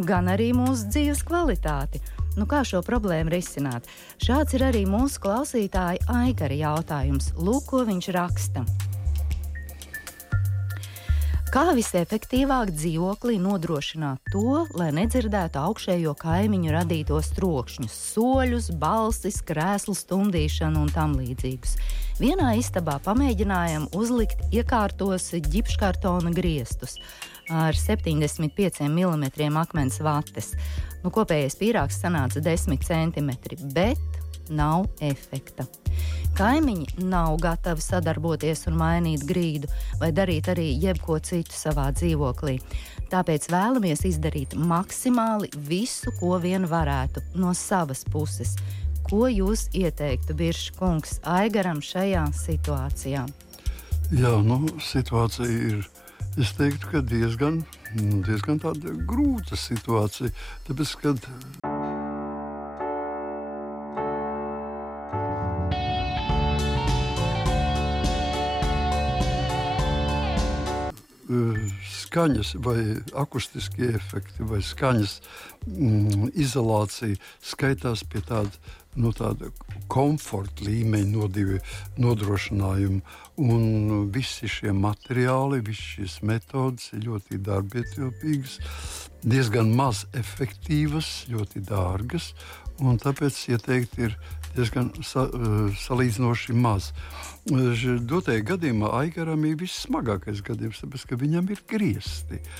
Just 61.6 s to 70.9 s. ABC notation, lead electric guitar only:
X:1
M:4/4
L:1/16
Q:"Swing 16ths" 1/4=103
K:Dphr
V:1 name="Lead electric guitar"
z16 | z12 ^F3 A- | A3 B A3 G ^F8 | ^F8 A4 z4 |]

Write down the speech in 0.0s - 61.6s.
gan arī mūsu dzīves kvalitāti. Nu, kā šo problēmu risināt? Šāds ir arī mūsu klausītāja Aigara jautājums. Lūk, ko viņš raksta. Kā visefektīvāk dzīvoklī nodrošināt to, lai nedzirdētu augšējo kaimiņu radītos trokšņus, soļus, balsis, krēslu stumdīšanu un tam līdzīgus. Vienā istabā pamēģinājām uzlikt iekārtos ģipškartona griestus ar 75 mm akmens vates. Nu, kopējais pīrāgs sanāca 10 cm, bet nav efekta. Kaimiņi nav gatavi sadarboties un mainīt grīdu vai darīt arī jebko citu savā dzīvoklī. Tāpēc vēlamies izdarīt maksimāli visu, ko vien varētu no savas puses. Ko jūs ieteiktu, Biržs kungs, Aigaram šajā situācijā? Jā, nu, situācija ir. Es teiktu, ka diezgan, diezgan grūta situācija. Tāpēc, kad